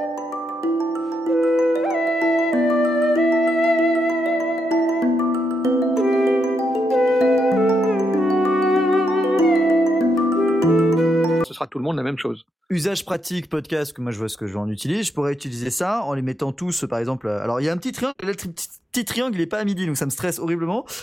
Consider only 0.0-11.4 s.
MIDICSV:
0, 0, Header, 1, 3, 480
1, 0, Start_track
1, 0, Key_signature, 1, "minor"
1, 0, Tempo, 623701
1, 502, Time_signature, 4, 2, 24, 8
1, 8805, End_track
2, 0, Start_track
2, 0, Title_t, "Kalimba"
2, 0, Program_c, 0, 108
2, 0, Note_on_c, 0, 81, 50
2, 135, Note_on_c, 0, 83, 58
2, 250, Note_on_c, 0, 86, 52
2, 256, Note_off_c, 0, 81, 0
2, 367, Note_off_c, 0, 86, 0
2, 376, Note_on_c, 0, 86, 49
2, 383, Note_off_c, 0, 83, 0
2, 487, Note_on_c, 0, 64, 66
2, 618, Note_on_c, 0, 81, 47
2, 624, Note_off_c, 0, 86, 0
2, 734, Note_on_c, 0, 88, 52
2, 735, Note_off_c, 0, 64, 0
2, 851, Note_off_c, 0, 81, 0
2, 861, Note_on_c, 0, 81, 45
2, 973, Note_on_c, 0, 64, 62
2, 1094, Note_off_c, 0, 88, 0
2, 1104, Note_on_c, 0, 88, 49
2, 1218, Note_off_c, 0, 81, 0
2, 1219, Note_off_c, 0, 64, 0
2, 1222, Note_on_c, 0, 83, 55
2, 1351, Note_on_c, 0, 74, 61
2, 1456, Note_off_c, 0, 83, 0
2, 1460, Note_off_c, 0, 88, 0
2, 1466, Note_on_c, 0, 83, 55
2, 1593, Note_off_c, 0, 74, 0
2, 1594, Note_on_c, 0, 76, 52
2, 1705, Note_on_c, 0, 64, 59
2, 1705, Note_on_c, 0, 81, 63
2, 1806, Note_off_c, 0, 64, 0
2, 1828, Note_off_c, 0, 83, 0
2, 1837, Note_on_c, 0, 83, 49
2, 1946, Note_off_c, 0, 76, 0
2, 1946, Note_off_c, 0, 81, 0
2, 1948, Note_on_c, 0, 59, 74
2, 2079, Note_on_c, 0, 86, 58
2, 2187, Note_off_c, 0, 83, 0
2, 2192, Note_on_c, 0, 88, 54
2, 2314, Note_off_c, 0, 88, 0
2, 2317, Note_off_c, 0, 86, 0
2, 2322, Note_off_c, 0, 59, 0
2, 2323, Note_on_c, 0, 88, 50
2, 2429, Note_on_c, 0, 64, 70
2, 2557, Note_on_c, 0, 81, 52
2, 2665, Note_off_c, 0, 88, 0
2, 2674, Note_on_c, 0, 88, 55
2, 2793, Note_off_c, 0, 81, 0
2, 2802, Note_on_c, 0, 81, 48
2, 2906, Note_off_c, 0, 64, 0
2, 2915, Note_on_c, 0, 64, 62
2, 3032, Note_off_c, 0, 88, 0
2, 3042, Note_on_c, 0, 88, 53
2, 3151, Note_off_c, 0, 64, 0
2, 3151, Note_off_c, 0, 81, 0
2, 3152, Note_on_c, 0, 83, 55
2, 3277, Note_on_c, 0, 74, 60
2, 3379, Note_off_c, 0, 83, 0
2, 3388, Note_on_c, 0, 83, 57
2, 3390, Note_off_c, 0, 88, 0
2, 3517, Note_off_c, 0, 74, 0
2, 3525, Note_on_c, 0, 76, 51
2, 3624, Note_on_c, 0, 64, 66
2, 3628, Note_on_c, 0, 81, 68
2, 3726, Note_off_c, 0, 64, 0
2, 3755, Note_off_c, 0, 83, 0
2, 3764, Note_on_c, 0, 83, 55
2, 3865, Note_on_c, 0, 59, 75
2, 3868, Note_off_c, 0, 81, 0
2, 3872, Note_off_c, 0, 76, 0
2, 3997, Note_on_c, 0, 86, 60
2, 4112, Note_off_c, 0, 83, 0
2, 4114, Note_on_c, 0, 88, 55
2, 4229, Note_off_c, 0, 88, 0
2, 4237, Note_off_c, 0, 86, 0
2, 4238, Note_on_c, 0, 88, 52
2, 4240, Note_off_c, 0, 59, 0
2, 4345, Note_on_c, 0, 60, 80
2, 4346, Note_on_c, 0, 71, 72
2, 4478, Note_off_c, 0, 88, 0
2, 4479, Note_on_c, 0, 76, 52
2, 4587, Note_off_c, 0, 71, 0
2, 4594, Note_on_c, 0, 83, 59
2, 4708, Note_off_c, 0, 76, 0
2, 4718, Note_on_c, 0, 76, 51
2, 4825, Note_on_c, 0, 71, 65
2, 4946, Note_off_c, 0, 83, 0
2, 4955, Note_on_c, 0, 83, 55
2, 5066, Note_off_c, 0, 71, 0
2, 5068, Note_off_c, 0, 76, 0
2, 5071, Note_on_c, 0, 79, 58
2, 5093, Note_off_c, 0, 60, 0
2, 5195, Note_on_c, 0, 69, 70
2, 5304, Note_off_c, 0, 79, 0
2, 5307, Note_off_c, 0, 83, 0
2, 5313, Note_on_c, 0, 79, 60
2, 5436, Note_off_c, 0, 69, 0
2, 5445, Note_on_c, 0, 71, 57
2, 5547, Note_on_c, 0, 60, 70
2, 5551, Note_on_c, 0, 76, 69
2, 5647, Note_off_c, 0, 60, 0
2, 5670, Note_off_c, 0, 79, 0
2, 5679, Note_on_c, 0, 79, 57
2, 5785, Note_on_c, 0, 55, 75
2, 5789, Note_off_c, 0, 76, 0
2, 5792, Note_off_c, 0, 71, 0
2, 5921, Note_on_c, 0, 81, 63
2, 6028, Note_off_c, 0, 79, 0
2, 6030, Note_on_c, 0, 83, 56
2, 6144, Note_off_c, 0, 83, 0
2, 6153, Note_on_c, 0, 83, 53
2, 6158, Note_off_c, 0, 81, 0
2, 6159, Note_off_c, 0, 55, 0
2, 6261, Note_on_c, 0, 62, 70
2, 6390, Note_on_c, 0, 78, 55
2, 6394, Note_off_c, 0, 83, 0
2, 6503, Note_off_c, 0, 62, 0
2, 6505, Note_on_c, 0, 86, 62
2, 6628, Note_off_c, 0, 78, 0
2, 6637, Note_on_c, 0, 78, 52
2, 6743, Note_on_c, 0, 62, 67
2, 6863, Note_off_c, 0, 86, 0
2, 6872, Note_on_c, 0, 86, 56
2, 6983, Note_off_c, 0, 62, 0
2, 6986, Note_off_c, 0, 78, 0
2, 6986, Note_on_c, 0, 81, 59
2, 7110, Note_on_c, 0, 71, 70
2, 7222, Note_off_c, 0, 71, 0
2, 7223, Note_off_c, 0, 86, 0
2, 7225, Note_on_c, 0, 64, 98
2, 7227, Note_on_c, 0, 83, 60
2, 7353, Note_off_c, 0, 81, 0
2, 7354, Note_on_c, 0, 76, 59
2, 7411, Note_off_c, 0, 64, 0
2, 7465, Note_on_c, 0, 64, 72
2, 7564, Note_off_c, 0, 64, 0
2, 7583, Note_off_c, 0, 83, 0
2, 7592, Note_on_c, 0, 83, 57
2, 7702, Note_on_c, 0, 59, 76
2, 7703, Note_off_c, 0, 76, 0
2, 7830, Note_on_c, 0, 86, 66
2, 7941, Note_off_c, 0, 83, 0
2, 7942, Note_on_c, 0, 88, 58
2, 8059, Note_off_c, 0, 88, 0
2, 8068, Note_on_c, 0, 88, 57
2, 8069, Note_off_c, 0, 86, 0
2, 8074, Note_off_c, 0, 59, 0
2, 8175, Note_on_c, 0, 64, 83
2, 8175, Note_on_c, 0, 83, 69
2, 8183, Note_on_c, 0, 52, 87
2, 8294, Note_off_c, 0, 88, 0
2, 8304, Note_on_c, 0, 88, 60
2, 8399, Note_off_c, 0, 83, 0
2, 8408, Note_on_c, 0, 83, 67
2, 8417, Note_off_c, 0, 64, 0
2, 8652, Note_on_c, 0, 81, 73
2, 8655, Note_off_c, 0, 88, 0
2, 8778, Note_on_c, 0, 86, 58
2, 8781, Note_off_c, 0, 83, 0
2, 8805, Note_off_c, 0, 52, 0
2, 8805, Note_off_c, 0, 81, 0
2, 8805, Note_off_c, 0, 86, 0
2, 8805, End_track
3, 0, Start_track
3, 0, Title_t, "Native American-style wooden flute"
3, 0, Program_c, 1, 77
3, 990, Note_on_c, 1, 72, 65
3, 1022, Note_on_c, 1, 71, 71
3, 1030, Note_off_c, 1, 72, 0
3, 1422, Note_on_c, 1, 79, 60
3, 1434, Note_off_c, 1, 71, 0
3, 1468, Note_on_c, 1, 78, 79
3, 1480, Note_off_c, 1, 79, 0
3, 1494, Note_on_c, 1, 76, 86
3, 1502, Note_off_c, 1, 78, 0
3, 1944, Note_on_c, 1, 74, 78
3, 1956, Note_off_c, 1, 76, 0
3, 2441, Note_on_c, 1, 76, 76
3, 2453, Note_off_c, 1, 74, 0
3, 3875, Note_off_c, 1, 76, 0
3, 4590, Note_on_c, 1, 69, 83
3, 4621, Note_on_c, 1, 67, 90
3, 4629, Note_off_c, 1, 69, 0
3, 5038, Note_off_c, 1, 67, 0
3, 5318, Note_on_c, 1, 72, 84
3, 5347, Note_on_c, 1, 71, 91
3, 5354, Note_off_c, 1, 72, 0
3, 5800, Note_off_c, 1, 71, 0
3, 5800, Note_on_c, 1, 71, 77
3, 5825, Note_on_c, 1, 69, 83
3, 5833, Note_off_c, 1, 71, 0
3, 6050, Note_on_c, 1, 67, 73
3, 6061, Note_off_c, 1, 69, 0
3, 6216, Note_off_c, 1, 67, 0
3, 6216, Note_on_c, 1, 67, 58
3, 6296, Note_on_c, 1, 66, 85
3, 6307, Note_off_c, 1, 67, 0
3, 7238, Note_off_c, 1, 66, 0
3, 7243, Note_on_c, 1, 76, 64
3, 7681, Note_off_c, 1, 76, 0
3, 7971, Note_on_c, 1, 67, 66
3, 8179, Note_off_c, 1, 67, 0
3, 8211, Note_on_c, 1, 69, 85
3, 8419, Note_off_c, 1, 69, 0
3, 8440, Note_on_c, 1, 71, 81
3, 8652, Note_off_c, 1, 71, 0
3, 8677, Note_on_c, 1, 71, 82
3, 8805, Note_off_c, 1, 71, 0
3, 8805, End_track
0, 0, End_of_file